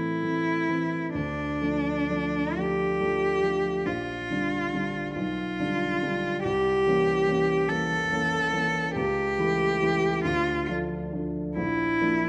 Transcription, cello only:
Already playing: E4
1.15 D4
2.58 G4
3.86 F4
5.15 F4
6.43 G4
7.69 A4
8.96 G4
10.24 F4
11.57 E4

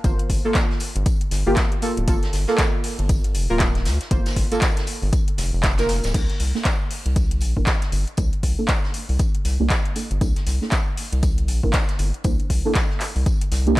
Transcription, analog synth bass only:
0.04 G1
0.30 G1
0.96 G1
1.31 G1
1.46 G1
1.97 D1
2.08 G1
2.33 G1
2.99 G1
3.35 F1
3.50 D1
3.86 D2
4.11 G1
4.36 G1
5.02 G1
5.38 F1
5.53 F1
6.04 D1
6.14 C2
6.40 C2
7.06 C2
7.42 A#1
7.57 G1
7.92 G1
8.18 C2
8.43 C2
9.09 C2
9.45 C2
9.60 C2
10.11 G1
10.21 C2
10.47 C2
11.13 C2
11.48 A#1
11.63 G1
11.99 G1
12.25 C2
12.50 C2
13.16 C2
13.52 C2

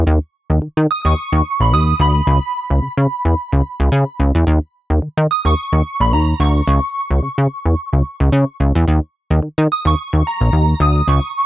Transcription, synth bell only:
0.91 D#6
1.06 C#6
1.61 B5
1.74 D#6
2.01 B5
5.31 D#6
5.46 C#6
6.01 B5
6.13 A#5
6.41 C#6
9.72 D#6
9.87 C#6
10.27 A#5
10.82 D#6
11.09 C#6

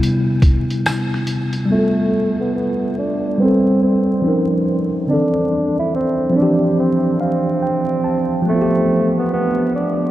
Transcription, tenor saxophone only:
1.72 A3
2.41 B3
2.55 B3
2.98 D4
3.41 C4
3.83 C4
5.10 D4
5.79 E4
5.95 C4
6.37 D4
6.79 C4
7.21 C4
8.49 A3
9.18 B3
9.33 B3
9.76 D4

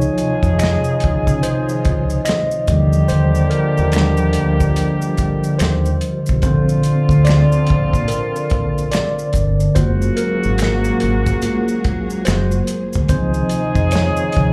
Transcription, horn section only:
Already playing: F3 G#3 D#4 G#4
2.68 D3 G3 A#3 G4
6.43 D3 F3 C4 F4
9.75 C#3 F#3 A#3 F#4
13.08 F3 G#3 D#4 G#4

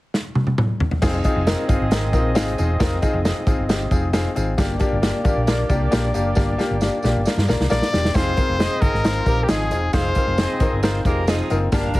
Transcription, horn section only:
1.03 C4 G#4 D#5
4.57 A#3 G4 D5
8.14 C4 G#4 F5
8.59 C4 G#4 D#5
9.04 G#3 F4 C5
9.26 A#3 G4 A#4
9.49 F3 D#4 G#4
9.93 C4 G#4 F5
10.38 C4 G#4 D#5
10.83 G#3 F4 C5
11.05 A#3 G4 A#4
11.28 F3 D#4 G#4
11.72 D4 A#4 F5

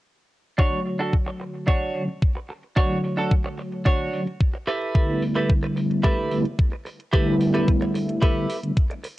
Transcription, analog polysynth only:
0.58 F#3 A3 F#4
1.94 D3 F#3 A3 C#4 F#4
2.75 D3 F#3 A3 F#4
4.13 D3 F#3 A3 C#4 F#4
4.94 D3 G3 A3 B3 E4
6.31 D3 G3 A3 B3 E4
7.12 D3 G3 A3 B3 E4
8.63 D3 G3 A3 B3 D4

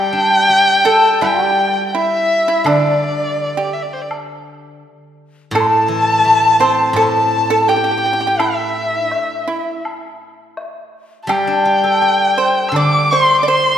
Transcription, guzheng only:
Already playing: G3
0.13 D4
0.50 G4
0.86 A4
1.21 G3
2.64 D3
5.51 A2
5.88 E3
6.25 A3
6.59 C4
6.93 A2
11.27 G3
11.47 D4
11.65 G4
11.84 A4
12.02 D5
12.72 D3

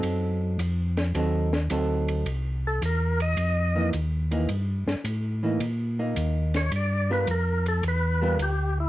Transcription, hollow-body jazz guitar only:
Already playing: F#3 C4 D#4 A4
1.14 F#3 C4 D#4 A4
1.70 F#3 C4 D#4 A4
3.75 E3 A#3 D#4
4.31 E3 A#3 D#4
5.43 E3 A#3 D#4
5.99 A#3 D#4
7.10 G3 B3 F4 A#4
8.22 G3 B3 F4 A#4

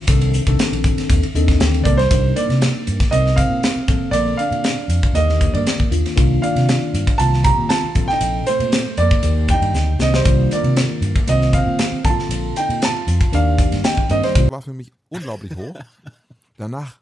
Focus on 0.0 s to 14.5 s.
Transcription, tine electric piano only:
0.08 D#3 C4 D4 A4
0.47 D#3 C4 D4 A4
1.35 D#3 C4 D4 A4 D#5
1.60 G5
1.86 A5
2.11 F3 D4 D#4 A#4
3.12 F3 C4 D#4 A#4
3.88 D3 A#3 C4 A4
5.15 D3 D#3 A#3 G4
5.91 D#3 A#3 D4 F4
6.16 D#3 A#3 D4 F4
7.18 D#3 A#3 C4 F4
7.94 A#2 C3 C4 A4
9.23 D#3 A#3 G4 D5
9.99 D#3 A#3 D4 G4
10.25 D#3 A#3 D4 F4
11.27 D#3 A#3 C4 F4
12.04 D3 A#3 C4 A4
13.33 D#3 A#3 D4 G4
14.10 D#3 A#3 D4 G4
14.36 D#3 A#3 D4 F4

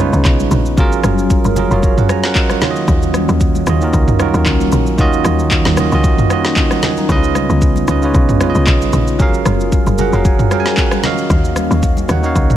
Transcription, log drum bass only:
Already playing: B1
0.13 C#2
0.25 B1
0.51 A#1
0.78 F#1
1.04 F#1
1.45 F#1
1.71 F1
2.88 D#2
3.29 D#2
3.67 D#2
3.93 C#2
4.34 D#2
4.46 C#2
4.72 A#1
4.98 D#2
5.25 D#2
5.66 D#2
5.92 C#2
7.09 C#2
7.50 C#2
7.88 C#2
8.14 B1
8.55 C#2
8.67 B1
8.93 A#1
9.19 F#1
9.46 F#1
9.87 F#1
10.13 F1
11.30 D#2
11.71 D#2
12.09 D#2
12.36 C#2

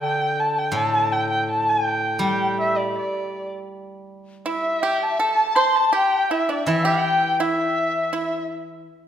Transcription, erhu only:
0.03 G5
0.40 A5
0.58 G5
0.76 A5
1.12 G5
1.30 G5
1.51 A5
1.69 G5
2.23 G5
2.60 E5
2.77 D5
2.98 D5
4.48 E5
4.82 G5
5.02 A5
5.21 A5
5.55 C6
5.76 A5
5.93 G5
6.30 E5
6.49 D5
6.67 E5
6.86 G5
7.40 E5

